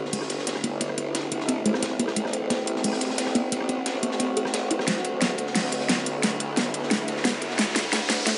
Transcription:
Already playing: A1 A3 C4 E4
0.05 snare
0.13 A3, closed hi-hat, open hi-hat
0.22 cross-stick, snare
0.30 G1, snare, closed hi-hat, ride
0.39 snare
0.47 snare, closed hi-hat, ride
0.55 cross-stick, snare
0.64 B3, closed hi-hat, ride
0.81 B3, closed hi-hat, ride
0.89 cross-stick
0.98 C4, closed hi-hat, ride
1.15 snare, closed hi-hat, ride
1.32 B3, closed hi-hat, ride
1.40 snare
1.48 C4, closed hi-hat, ride
1.66 A1 A3, closed hi-hat, ride
1.74 cross-stick, snare
1.83 B3, snare, closed hi-hat, ride
2.00 C2 B3, closed hi-hat, ride
2.08 cross-stick, snare
2.16 A1 A3 F#4, closed hi-hat, ride
2.25 cross-stick, snare
2.33 closed hi-hat, ride
2.50 B3, snare, closed hi-hat, ride
2.67 closed hi-hat, ride
2.76 snare
2.83 A3, closed hi-hat, open hi-hat
2.93 cross-stick, snare
3.01 A1, snare, closed hi-hat, ride
3.10 snare
3.18 A1, snare, closed hi-hat, ride
3.26 cross-stick, snare
3.35 B3, closed hi-hat, ride
3.52 B3, closed hi-hat, ride
3.61 cross-stick
3.69 C4, closed hi-hat, ride
3.86 snare, closed hi-hat, ride
4.03 B3, closed hi-hat, ride
4.11 snare
4.20 C4, closed hi-hat, ride
4.37 A4, closed hi-hat, ride
4.45 cross-stick, snare
4.54 A1 A4, snare, closed hi-hat, ride
4.71 E4, closed hi-hat, ride
4.79 cross-stick, snare
4.87 D2 D3 A3 E4, snare, closed hi-hat, ride, riser
4.97 snare
5.05 closed hi-hat, ride
5.22 B3, snare, closed hi-hat, ride
5.38 closed hi-hat, ride
5.47 snare
5.55 A3, snare, closed hi-hat, open hi-hat
5.65 snare
5.72 B1, snare, closed hi-hat, ride
5.80 snare
5.89 B3, snare, closed hi-hat, ride
5.98 snare
6.06 closed hi-hat, ride
6.23 A3, snare, closed hi-hat, ride
6.40 closed hi-hat, ride
6.57 B3, snare, closed hi-hat, ride
6.74 closed hi-hat, ride
6.83 snare
6.91 A3, snare, closed hi-hat, ride
7.08 D2, closed hi-hat, ride
7.17 snare
7.24 B3, snare, closed hi-hat, ride
7.41 F#2, closed hi-hat, ride
7.50 snare
7.58 D2 A3 D4, snare, closed hi-hat, ride
7.67 snare
7.76 snare, closed hi-hat, ride
7.92 A3, snare, closed hi-hat, ride
8.10 snare, closed hi-hat, ride
8.18 snare
8.27 A3, snare, closed hi-hat, open hi-hat

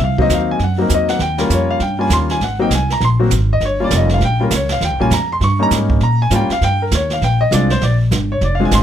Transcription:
0.00 C2
0.04 F5
0.18 F#3 A#3 C4 D#4 D#5, kick
0.29 D#2, kick, snare, hi-hat pedal
0.34 F5
0.51 G#5
0.59 F#2, brush sweep, kick, snare
0.64 F#5
0.78 F#3 A#3 C4 D#4 A#4
0.89 E2, kick, snare, hi-hat pedal
0.94 D#5
1.08 F#5, snare
1.19 D#2 G5, brush sweep, kick, snare
1.38 G3 A#3 C#4 F4 A#4, snare
1.50 F2 C#5, kick, snare, hi-hat pedal
1.71 F5
1.80 G2 G5, brush sweep, kick, snare
1.98 G3 A#3 C#4 F4 G#5
2.10 D#2 C6, kick, snare, hi-hat pedal
2.29 G#5, snare
2.40 G#1 F#5, brush sweep, kick, snare
2.59 F#3 A#3 C4 D#4 G5
2.70 C2, kick, snare, hi-hat pedal
2.75 G#5
2.90 A#5, snare
3.00 A#1 C6, brush sweep, kick, snare
3.19 F#3 A#3 C4 F#4
3.30 G#1, kick, snare, hi-hat pedal
3.53 D#5
3.60 G1, brush sweep, kick, snare
3.65 C#5
3.80 G3 A#3 C#4 F4
3.84 D5
3.90 F1, kick, snare, hi-hat pedal
3.97 D#5
4.09 snare
4.14 F5
4.20 A#1, brush sweep, kick, snare
4.25 G5
4.40 G3 A#3 C#4 F4 A#4
4.50 C#2, kick, snare, hi-hat pedal
4.55 C#5
4.69 F5, snare
4.80 D#2, brush sweep, kick, snare
4.85 G5
4.91 C#2
4.99 A#1 G3 A#3 C#4 F4 G#5
5.11 F2 A#5, kick, snare, hi-hat pedal
5.32 C6
5.40 G2 C#6, brush sweep, kick, snare
5.59 G3 A#3 C#4 D#4 A#5
5.71 G#2, kick, snare, hi-hat pedal
5.90 kick
6.01 A#2 A#5, brush sweep, kick, snare
6.22 G#5
6.30 G#2 G3 A#3 C#4 F4, kick, snare, hi-hat pedal
6.35 G5
6.50 F5, muted upright bass stroke, snare
6.61 G2 G5, brush sweep, kick, snare
6.82 A#4
6.91 D#2 C#5, kick, snare, hi-hat pedal
7.10 F5, snare
7.21 A#1 G5, brush sweep, kick, snare
7.41 D#5
7.51 C2 G#3 C4 D4 F4 D5, kick, snare, hi-hat pedal
7.70 C5, snare
7.81 A#1 D5, brush sweep, kick, snare
8.11 G1, kick, snare, hi-hat pedal
8.32 C#5
8.41 F1 D5, brush sweep, kick, snare
8.55 F5
8.60 G#3 C4 D4 F4
8.65 G#5
8.71 G#1 C6, kick, snare, hi-hat pedal

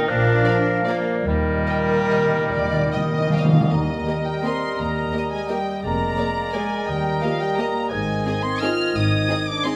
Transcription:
Already playing: D#4 A#4
0.08 A#1 A#2 F3 A#3 D4 A#4 F5
0.45 A#4 D5 F5
0.86 A#2 F3 A#3 A#4 D5 F5
1.26 D#2 A#2 D#3 G3 A#3 A#4 D#5
1.34 D#3
1.42 D#3
1.51 D#3
1.58 D#3
1.68 A#4 D#5 G5
1.76 D#3
1.85 D#3
1.93 D#3
2.10 D#3 D#5 G5
2.18 D#3
2.26 D#3
2.34 D#3
2.42 D#3
2.49 D#2 D#3 D5
2.57 D#3
2.65 D#3
2.73 D#3
2.80 D#3
2.88 D#3 D#5
2.93 D#5 G5
2.97 D#3
3.05 D#3
3.12 D#3 D#5
3.21 D#3
3.30 D#3 F3 F5 G5
3.35 D#3 D#5
3.45 D#3
3.53 D#3
3.61 D#3
3.71 D#2 D#3 G3 A#4 D#5 A#5
4.07 A#3 G4 A#4 D#5
4.26 G3 G5
4.43 A#3 C4 G4 A#4 D#5 C6
4.78 D#2 A#3 A#5
5.12 A#3 G4 A#4 D#5
5.30 G#3 G#5
5.48 G3 A#3 G4 A#4 D#5 G5
5.83 F1 F2 G#3 A#3 A#4 D5 A#5
6.17 A#3 G#4 A#4 D5
6.52 G#3 A#3 G#4 A#4 D5 G#5
6.87 D#2 G3 D#5 G5
7.22 F3 A#3 G4 A#4 D#5 F5
7.41 G3 G5
7.57 A#3 G4 A#4 D#5 A#5
7.90 G#1 G#2 D#3 G#3 C5 D#5 G#5 G#6
8.25 C4 D#4 G#4 D#5
8.44 C4 C6
8.60 C4 D#4 F4 G#4 D#5 F6
8.93 G#1 G#2 D#4 D#6
9.29 C4 D#4 G#4 D#5
9.47 D4 D6
9.65 C4 D#4 G#4 D#5 C6

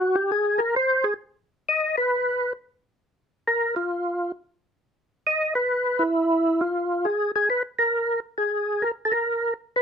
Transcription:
Already playing: F#4
0.15 G4
0.32 G#4
0.58 A#4
0.76 C5
1.04 G#4
1.69 D#5
1.97 B4
3.47 A#4
3.76 F4
5.27 D#5
5.55 B4
5.99 E4
6.61 F4
7.05 G#4
7.36 G#4
7.50 B4
7.79 A#4
8.38 G#4
8.82 A#4
9.05 A4
9.12 A#4
9.76 B4

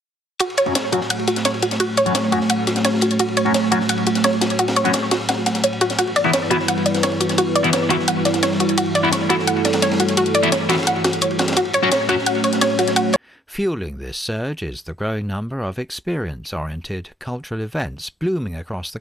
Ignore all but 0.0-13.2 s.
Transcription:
0.39 A3 F#4 C#5, closed hi-hat, ride
0.50 ride
0.57 C#5, closed hi-hat, ride
0.66 F#3 C#4 F#4, ride
0.75 C#5, snare, closed hi-hat, ride
0.92 F#3 C#4 F#4, closed hi-hat, ride
1.01 snare
1.10 F#5, closed hi-hat, ride
1.19 ride
1.27 F#4, closed hi-hat, ride
1.36 snare, closed hi-hat
1.45 C#5, snare, closed hi-hat, ride
1.54 ride
1.62 F#4, closed hi-hat, ride
1.71 snare, closed hi-hat
1.80 F#4, closed hi-hat, ride
1.97 C#5, closed hi-hat, ride
2.06 F#3 C#4 F#4, closed hi-hat
2.15 C#5, snare, closed hi-hat, ride
2.32 F#3 C#4 F#4, closed hi-hat, ride
2.41 snare
2.49 F#5, closed hi-hat, ride
2.67 F#4, snare, closed hi-hat, ride
2.76 snare, closed hi-hat
2.84 C#5, snare, closed hi-hat, ride
2.94 snare
3.01 F#4, closed hi-hat, ride
3.11 closed hi-hat
3.19 F#4, closed hi-hat, ride
3.28 ride
3.37 C#5, closed hi-hat, ride
3.45 F#3 C#4 F#4, ride
3.54 C#5, snare, closed hi-hat, ride
3.71 F#3 C#4 F#4, closed hi-hat, ride
3.80 snare
3.89 F#5, closed hi-hat, ride
3.98 ride
4.06 F#4, closed hi-hat, ride
4.15 snare, closed hi-hat
4.24 C#5, snare, closed hi-hat, ride
4.33 ride
4.41 F#4, snare, closed hi-hat, ride
4.50 closed hi-hat
4.59 F#4, closed hi-hat, ride
4.68 snare, ride
4.76 C#5, closed hi-hat
4.85 F#3 C#4 F#4, closed hi-hat, ride
4.93 C#5, snare, closed hi-hat, ride
5.11 F#4, snare, closed hi-hat, ride
5.20 snare
5.29 F#5, snare, closed hi-hat, ride
5.46 F#5, snare, closed hi-hat, ride
5.55 snare, closed hi-hat
5.63 C#5, closed hi-hat, ride
5.73 ride
5.81 F#4, closed hi-hat, ride
5.90 snare, closed hi-hat
5.98 G3 E4 F#4 B4, closed hi-hat, ride
6.07 ride
6.16 D5, closed hi-hat, ride
6.24 E3 B3 E4, ride
6.33 C#5, snare, closed hi-hat, ride
6.50 E3 B3 E4 F#4, closed hi-hat, ride
6.60 snare
6.68 F#5, closed hi-hat, ride
6.77 ride
6.86 D5, closed hi-hat, ride
6.95 snare, closed hi-hat
7.03 C#5, snare, closed hi-hat, ride
7.12 ride
7.20 F#4, closed hi-hat, ride
7.29 snare, closed hi-hat
7.38 F#4, closed hi-hat, ride
7.55 D5, closed hi-hat, ride
7.64 E3 B3 E4, closed hi-hat
7.73 C#5, snare, closed hi-hat, ride
7.90 E3 B3 E4 F#4, closed hi-hat, ride
7.99 snare
8.08 F#5, closed hi-hat, ride
8.25 D5, snare, closed hi-hat, ride
8.34 snare, closed hi-hat
8.43 C#5, snare, closed hi-hat, ride
8.52 snare
8.60 F#4, closed hi-hat, ride
8.69 closed hi-hat
8.78 F#4 A4, closed hi-hat, ride
8.86 ride
8.95 D5, closed hi-hat, ride
9.04 E3 B3 E4, ride
9.12 C#5, snare, closed hi-hat, ride
9.30 E3 B3 E4 F#4, closed hi-hat, ride
9.39 snare
9.47 F#5, closed hi-hat, ride
9.57 ride
9.65 D5, snare, closed hi-hat, ride
9.73 snare, closed hi-hat, ride
9.82 C#5, snare, closed hi-hat, ride
9.91 snare, ride
10.00 F#4, closed hi-hat, ride
10.08 snare, closed hi-hat
10.17 F#4, closed hi-hat, ride
10.26 closed hi-hat
10.34 D5, closed hi-hat, ride
10.43 E3 B3 E4, closed hi-hat
10.52 C#5, snare, closed hi-hat, ride
10.69 E3 B3 E4 F#4, snare, closed hi-hat, ride
10.73 snare, ride
10.78 snare, ride
10.83 snare, ride
10.87 F#5, closed hi-hat, ride
10.96 ride
11.04 F#4, snare, closed hi-hat, ride
11.13 closed hi-hat
11.21 C#5, closed hi-hat, ride
11.31 ride
11.39 F#4, snare, closed hi-hat, ride
11.48 snare, closed hi-hat, ride
11.52 snare, ride
11.57 A3 F#4 C#5, closed hi-hat, ride
11.65 ride
11.73 C#5, closed hi-hat, ride
11.83 F#3 C#4 F#4, ride
11.92 C#5, snare, closed hi-hat, ride
12.09 F#3 C#4 F#4, closed hi-hat, ride
12.19 snare
12.26 F#5, closed hi-hat, ride
12.35 ride
12.44 C#5, closed hi-hat, ride
12.53 snare, closed hi-hat
12.61 C#5, snare, closed hi-hat, ride
12.70 ride
12.79 F#4, closed hi-hat, ride
12.88 snare, closed hi-hat
12.96 F#4, closed hi-hat, ride
13.13 ride

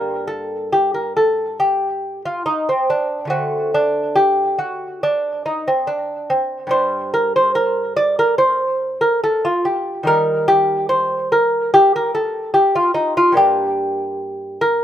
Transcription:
Already playing: G2 G3 A#3 A#4
0.27 A4
0.72 G4
0.94 A#4
1.17 A4
1.60 G4
2.25 F4
2.46 D#4
2.69 C4
2.90 D4
3.25 D3 A3
3.30 C4 F#4
3.74 D4
4.16 G4
4.59 F#4
5.03 D4
5.46 D#4
5.68 C4
5.87 D4
6.30 C4
6.67 G2 G3 D4 C5
7.14 A#4
7.36 C5
7.55 A#4
7.96 D5
8.19 A#4
8.38 C5
9.01 A#4
9.24 A4
9.45 F4
9.65 G4
10.03 D#3 G3 D#4 A#4
10.48 G4
10.89 C5
11.32 A#4
11.74 G4
11.96 A#4
12.15 A4
12.54 G4
12.75 F4
12.94 D#4
13.17 F4
13.32 G2 A#3 D4
13.37 G4
14.61 A#4

